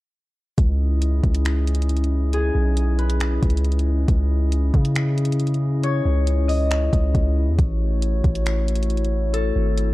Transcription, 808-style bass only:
0.58 C#2
1.23 C#2
2.55 B1
3.42 C#2
4.08 C#2
4.74 C#3
6.05 C#2
6.93 C#2
7.15 C#2
7.48 E2
7.59 A1
8.24 A1
9.56 G#1

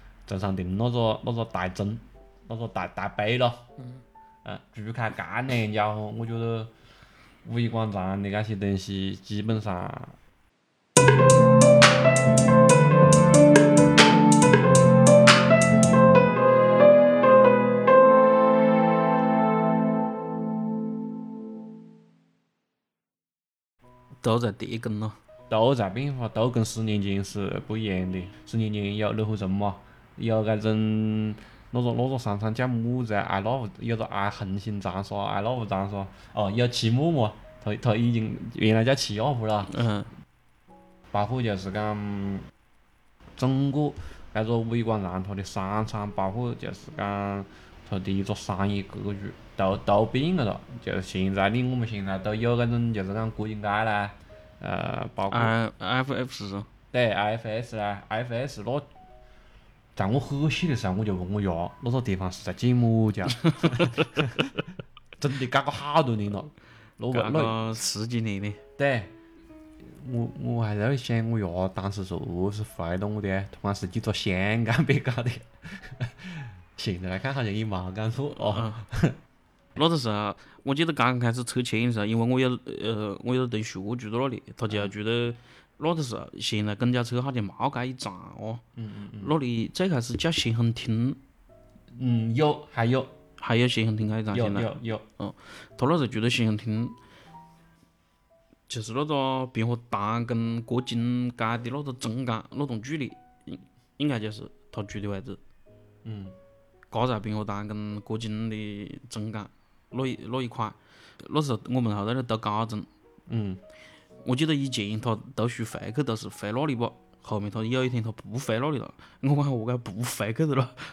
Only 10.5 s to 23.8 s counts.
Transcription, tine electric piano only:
10.97 C3
11.19 E3
11.39 A3
11.62 C4
11.83 C5
12.04 C4
12.26 A3
12.48 E3
12.69 D3
12.91 F3
13.13 A3
13.34 D4
13.56 D5
13.77 D4
13.98 A3
14.21 F3
14.42 C3
14.64 F3
14.85 A3
15.07 C4
15.29 C5
15.50 C4
15.72 A3
15.93 F3

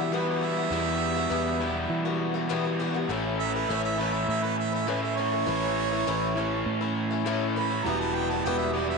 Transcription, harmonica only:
0.00 E5
0.14 B4
0.28 D5
0.43 E5
3.39 E5
3.54 B4
3.70 E5
3.84 E5
4.00 B4
4.14 E5
4.29 E5
4.43 B4
4.59 E5
4.75 E5
4.88 B4
5.03 E5
5.17 C#5
7.56 B5
7.84 A#5
8.00 A5
8.15 G5
8.30 A5
8.44 G5
8.58 E5
8.73 D5
8.89 E5

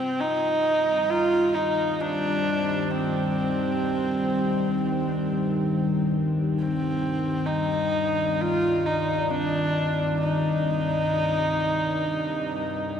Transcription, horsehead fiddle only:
Already playing: C4
0.20 D#4
1.10 F4
1.55 D#4
2.01 D4
2.91 C4
6.59 C4
7.46 D#4
8.41 F4
8.86 D#4
9.30 D4
10.20 D#4

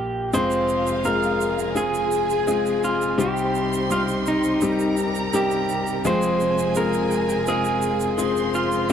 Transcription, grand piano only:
Already playing: A#1 A#2 A#3 D4 F4 A#4
0.33 F1 F2 G#3 C4 F4 G#4
1.05 G#3 C4 F4 G#4
1.75 G#3 C4 F4 G#4
2.47 G#3 C4 F4 G#4
3.18 C2 C3 G3 C4 D#4 G4
3.90 G3 C4 D#4 G4
4.62 G3 C4 D#4 G4
5.33 G3 C4 D#4 G4
6.05 F1 F2 G#3 C4 F4 G#4
6.76 G#3 C4 F4 G#4
7.48 G#3 C4 F4 A#4
8.18 G#3 C4 F4 G#4
8.89 C4

